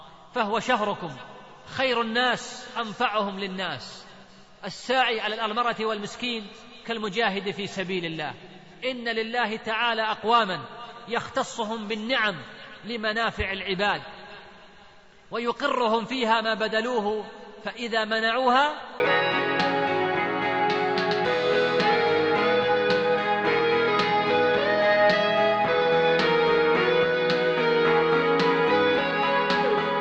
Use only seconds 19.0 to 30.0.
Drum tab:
CC |----------------|x---------------|----------------|----------------|
RD |x-x-x-x-x-x-x-x-|x-x-x-x-x-x-x-x-|x-x-x-x-x-x-x-x-|x-x-x-x-x-x-x-x-|
TB |----x-----------|----x-------x---|----x-------x---|----x-------x---|
SD |----o-------o-oo|----o-------o---|----o-------o---|----o-------o---|
BD |--------o-------|o---------o-----|--------o-------|o---------o-----|

CC |----------------|
RD |x-x-x-x-x-x-x-x-|
TB |----x-------x---|
SD |----o-------o---|
BD |--------o-------|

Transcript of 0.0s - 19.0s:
فهو شهركم. خير الناس أنفعهم للناس. الساعي على الارمره والمسكين كالمجاهد في سبيل الله. إن لله تعالى أقواما يختصهم بالنعم لمنافع العباد. ويقرهم فيها ما بدلوه فإذا منعوها